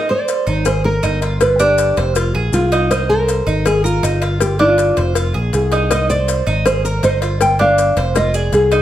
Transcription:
0.09 C5 D5
0.28 cowbell, maracas
0.47 G#1 D#4, maracas
0.55 C5
0.65 G#4 C5, cowbell, maracas
0.84 A#4
1.03 G1 D#4, cowbell, maracas
1.22 F4, cowbell, maracas
1.41 B4, cowbell, maracas
1.59 D4 G4, cowbell, maracas
1.78 cowbell, maracas
1.97 F1 C5, cowbell, maracas
2.15 F4, cowbell, maracas
2.35 A#1 G#4
2.52 C2 F4, cowbell, maracas
2.72 D#4, cowbell, maracas
2.91 D#4 C5, cowbell, maracas
3.09 A#4 C5
3.29 cowbell, maracas
3.46 G#1 D#4, maracas
3.65 G#4, cowbell, maracas
3.84 F4 A#4, maracas
4.03 G1 D#4, cowbell, maracas
4.22 F4, cowbell, maracas
4.40 G4, cowbell, maracas
4.59 D4 F4, cowbell
4.78 cowbell, maracas
4.97 F1 C5, cowbell, maracas
5.15 F4, cowbell, maracas
5.34 A#1 G#4
5.53 C2 G#4, cowbell, maracas
5.72 D#4, cowbell, maracas
5.91 D#4 D#5, cowbell, maracas
6.10 C5 D5, maracas
6.28 cowbell, maracas
6.47 G#1 D#4, maracas
6.65 G#4 C5, cowbell, maracas
6.84 A#4, maracas
7.03 G1 D#4 C5, cowbell, maracas
7.22 F4, cowbell, maracas
7.41 G5, cowbell, maracas
7.59 D4 F5, cowbell
7.78 cowbell, maracas
7.97 F1 C5, cowbell, maracas
8.15 F4 D#5, cowbell, maracas
8.34 G#4 D5, maracas
8.52 C2 G#4, cowbell, maracas
8.72 D#4, cowbell, maracas

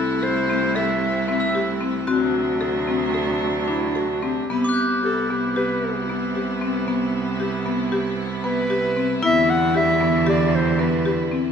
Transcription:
Already playing: C2 C3 A3 C4 E4 A4
0.23 A4 C5
0.50 C4
0.75 A4 E5
1.28 C4 E5
1.40 E6
1.55 G4
1.81 C4
2.07 D2 C3 F#3 C4 D4 F#4
2.61 A4
2.87 C4
3.14 A4
3.68 D4 E4
3.95 F#4 A4
4.23 C4 G4
4.50 C2 C3 B3 E4
4.64 D6
4.69 F#6
4.74 G6
5.03 G4 A4
5.30 B3 G4
5.56 G4 B4
6.09 B3
6.35 G4
6.61 C4
6.88 B3
7.40 G4
7.66 B3
7.92 G4
8.44 B3 B4
8.70 G4
8.96 C4
9.22 E2 D3 G3 B3 E4 E5
9.50 F#5
9.74 G4 E5
10.01 B3
10.26 G4 D5
10.55 C5
10.79 B3 B4
11.05 G4
11.31 C4

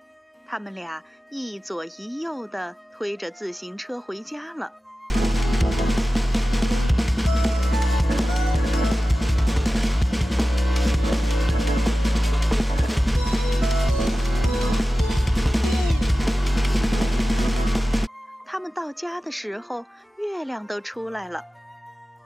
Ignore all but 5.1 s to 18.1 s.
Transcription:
Already playing: E1
5.14 F#3 A3 B3 E4 G#4, snare, ride
5.23 snare, ride
5.34 snare
5.42 ride
5.52 snare
5.60 F#3 A3 B3 E4 G#4, kick, ride
5.70 snare
5.78 F#3 A3 B3 E4 G#4, ride
5.88 snare
5.98 snare, ride
6.07 ride
6.15 snare, ride
6.34 snare, ride, swell
6.44 ride
6.53 snare, ride
6.62 snare, ride
6.71 snare, ride
6.80 ride
6.89 B1, kick, ride
6.98 snare, ride
7.08 B1 D4 E4 A4 B4 C#5, kick, closed hi-hat, ride
7.17 snare
7.25 E5, kick, closed hi-hat, ride
7.35 snare
7.44 snare, closed hi-hat, ride
7.63 closed hi-hat, ride
7.72 A5, snare
7.81 open hi-hat, ride
7.91 closed hi-hat
8.00 A1, kick, closed hi-hat, ride
8.09 B3 D4 E4 A4 C#5, snare
8.18 snare, closed hi-hat, ride
8.27 F#5, snare, closed hi-hat
8.36 closed hi-hat, ride
8.46 closed hi-hat
8.54 B3 D4 E4 A4 C#5, kick, closed hi-hat, ride
8.64 snare, closed hi-hat
8.73 B3 D4 E4 A4 C#5 E5, closed hi-hat, ride
8.83 E5, snare
8.91 snare, closed hi-hat, ride
9.02 ride
9.10 kick, closed hi-hat, ride
9.21 snare
9.29 kick, closed hi-hat, ride
9.38 kick, snare, ride
9.47 snare, closed hi-hat
9.56 kick, snare, ride
9.65 F#1, snare, closed hi-hat, ride
9.75 snare, ride
9.83 snare, closed hi-hat, ride
9.93 B1, ride
10.01 B1 D4 E4 A4 B4 C#5, kick, closed hi-hat, ride
10.12 snare
10.21 kick, closed hi-hat, ride
10.30 snare
10.39 snare, closed hi-hat, ride
10.58 closed hi-hat, ride
10.76 open hi-hat, ride
10.86 snare, closed hi-hat
10.94 A1, kick, closed hi-hat, ride
11.03 B3 D4 E4 A4 C#5, snare
11.12 snare, closed hi-hat, ride
11.22 snare, closed hi-hat
11.30 closed hi-hat, ride
11.40 closed hi-hat
11.49 B3 D4 E4 A4 C#5, kick, closed hi-hat, ride
11.59 snare, closed hi-hat
11.67 B3 D4 E4 A4 C#5, closed hi-hat, ride
11.77 snare
11.86 snare, closed hi-hat, ride
11.96 ride
12.05 snare, closed hi-hat, ride
12.14 snare
12.23 closed hi-hat
12.32 snare
12.42 closed hi-hat, ride
12.51 F#1, snare
12.60 snare, closed hi-hat, ride
12.69 B3 D4 E4 A4 C#5, ride
12.78 kick, snare, closed hi-hat, ride
12.83 snare, closed hi-hat
12.88 snare, closed hi-hat
12.92 snare, closed hi-hat
12.96 F#1 A3 B3 E4 F#4 G#4, kick, closed hi-hat, ride
13.06 snare
13.15 B4, kick, closed hi-hat, ride
13.25 snare
13.33 snare, closed hi-hat, ride
13.52 closed hi-hat, ride
13.61 E5, snare
13.70 open hi-hat, ride
13.79 closed hi-hat
13.89 E1 C#5, kick, closed hi-hat, ride
13.98 F#3 A3 B3 E4 G#4, snare
14.07 snare, closed hi-hat, ride
14.17 snare, closed hi-hat
14.25 closed hi-hat, ride
14.35 closed hi-hat
14.44 F#3 A3 B3 E4 G#4 B4, kick, closed hi-hat, ride
14.52 snare, closed hi-hat
14.61 F#3 A3 B3 E4 G#4, closed hi-hat, ride
14.72 snare
14.80 snare, closed hi-hat, ride
14.91 ride
14.99 A4, kick, closed hi-hat, ride
15.09 A4, snare
15.17 kick, closed hi-hat, ride
15.27 kick, snare, ride
15.35 snare, closed hi-hat
15.45 kick, snare, ride
15.54 C#2, snare, closed hi-hat, ride
15.64 F#4, snare, ride
15.72 snare, closed hi-hat, ride
15.82 F#1, ride
15.90 F#1 A3 B3 E4 F#4 G#4, kick, closed hi-hat, ride
16.01 snare
16.09 kick, closed hi-hat, ride
16.19 snare
16.27 snare, closed hi-hat, ride
16.46 closed hi-hat, ride
16.56 snare
16.64 open hi-hat, ride
16.74 snare, closed hi-hat
16.83 E1, snare, closed hi-hat, ride
16.92 F#3 A3 B3 E4 G#4, snare, ride
17.01 snare, closed hi-hat, ride
17.11 snare, closed hi-hat
17.19 snare, closed hi-hat, ride
17.29 snare, closed hi-hat, ride
17.38 F#3 A3 B3 E4 G#4, snare, closed hi-hat, ride
17.47 snare, closed hi-hat, ride
17.56 F#3 A3 B3 E4 G#4, closed hi-hat, ride
17.66 snare
17.75 snare, closed hi-hat, ride
17.84 ride
17.93 snare, closed hi-hat, ride
18.03 snare, closed hi-hat, ride

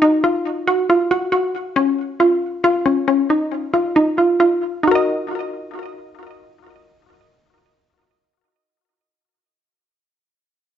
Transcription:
0.02 D#4
0.24 F4
0.67 F#4
0.90 F4
1.11 F#4
1.32 F#4
1.76 C#4
2.20 F4
2.64 F4
2.86 C#4
3.08 C#4
3.30 D#4
3.74 F4
3.96 D#4
4.18 F4
4.40 F4
4.83 D#4
4.87 F#4 A#4
4.95 D#5

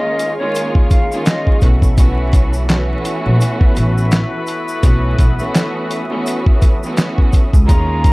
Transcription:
Already playing: D#3 G#3 A#3 C#4 F4 G#4 A#4 D#5 F5 C#6 F6
0.19 closed hi-hat, shaker
0.38 D#3 G#3 A#3 C#4 F4 C#5
0.55 closed hi-hat, shaker
0.75 kick
0.91 F5, kick, closed hi-hat, shaker
1.11 D#3 G#3 A#3 C#4 F4, shaker
1.25 D#5, snare, clap, closed hi-hat, shaker
1.47 kick
1.60 B1 E3 A3 B3 C#4 F#4 A4 E5 B5, kick, closed hi-hat, shaker
1.82 kick, shaker
1.96 E3 A3 B3 C#4 F#4, kick, closed hi-hat, shaker
2.33 kick, closed hi-hat, shaker
2.53 shaker
2.69 E3 A3 B3 C#4 F#4, snare, clap, closed hi-hat, shaker
3.05 E4 F#4 B4, closed hi-hat, shaker
3.26 A#1
3.41 closed hi-hat, shaker
3.61 kick
3.76 A1, closed hi-hat, shaker
3.98 shaker
4.11 snare, clap, closed hi-hat, shaker
4.47 D#6, closed hi-hat, shaker
4.68 shaker
4.82 B1 E3 A3 B3 C#4 F#4, kick, closed hi-hat, shaker
5.19 B1, kick, closed hi-hat, shaker
5.38 E3 A3 B3 C#4 F#4, shaker
5.54 snare, clap, closed hi-hat, shaker
5.91 closed hi-hat, shaker
6.09 E3 A3 B3 C#4 F#4
6.26 closed hi-hat, shaker
6.46 kick
6.62 kick, closed hi-hat, shaker
6.83 E3 A3 B3 C#4 F#4, shaker
6.97 snare, clap, closed hi-hat, shaker
7.18 kick
7.33 kick, closed hi-hat, shaker
7.53 C#2, kick, shaker
7.66 D#2 D#3 G#3 A#3 C#4 F4 G#4 A#4 F5 A#5 C#6 D#6, kick, closed hi-hat, shaker
8.04 kick, closed hi-hat, shaker

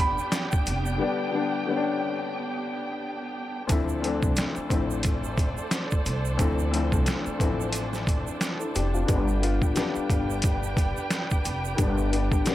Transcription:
Already playing: G1 D3 G3 B3 D4 F4 G4 G5
0.00 B5, closed hi-hat
0.18 shaker
0.32 snare, closed hi-hat, shaker
0.52 kick, shaker
0.66 F1, closed hi-hat, shaker
0.86 shaker
0.97 D3 G3 B3
1.02 D4
1.31 D3 G3 B3
1.35 D4
1.66 D3 G3 B3
1.70 C#4
1.77 D4
3.67 D2 F3 A3 C4 D4 A4 C5 D5, kick, closed hi-hat, shaker
3.71 E4
3.89 shaker
4.01 D2 F3 A3 C4, closed hi-hat
4.06 D4
4.23 C2, kick, shaker
4.36 snare, closed hi-hat, shaker
4.56 muted upright bass stroke, shaker
4.69 A1 D2 F3 A3 C4, kick, closed hi-hat, shaker
4.73 E4
4.91 shaker
5.03 kick, closed hi-hat, shaker
5.24 shaker
5.38 kick, closed hi-hat, shaker
5.57 shaker
5.71 snare, closed hi-hat, shaker
5.91 kick, shaker
6.06 C2, closed hi-hat, shaker
6.25 shaker
6.37 D2 F3 A3 C4, kick, closed hi-hat, shaker
6.42 E4
6.59 shaker
6.71 D2 F3 A3 C4, closed hi-hat
6.75 E4
6.92 C2, kick, shaker
7.06 snare, closed hi-hat, shaker
7.26 muted upright bass stroke, shaker
7.39 A1 D2 E3 A3 C4, kick, closed hi-hat, shaker
7.43 F3 E4
7.61 shaker
7.73 closed hi-hat, shaker
7.93 snare, shaker
8.07 kick, closed hi-hat, shaker
8.27 shaker
8.41 snare, closed hi-hat, shaker
8.59 E4 A4, shaker
8.75 F1 D4 G4, closed hi-hat, shaker
8.94 C4 F4, shaker
9.06 G1 D3 G3 B3 G4 B4 G5, kick, closed hi-hat, shaker
9.10 D4
9.28 shaker
9.39 D3 G3 B3
9.43 F4, closed hi-hat
9.62 A1, kick, shaker
9.74 D3 G3 B3, snare, closed hi-hat, shaker
9.78 D4
9.95 muted upright bass stroke, shaker
10.10 G1, kick, closed hi-hat, shaker
10.30 shaker
10.42 kick, closed hi-hat, shaker
10.63 shaker
10.77 kick, closed hi-hat, shaker
10.97 shaker
11.11 snare, closed hi-hat, shaker
11.30 kick, shaker
11.45 F1, closed hi-hat, shaker
11.65 shaker
11.76 G1 D3 G3 B3, kick, closed hi-hat, shaker
11.81 D4
11.98 shaker
12.09 D3 G3 B3, closed hi-hat
12.14 D4
12.32 A1, kick, shaker
12.45 D3 G3 B3, snare, closed hi-hat, shaker
12.49 C#4

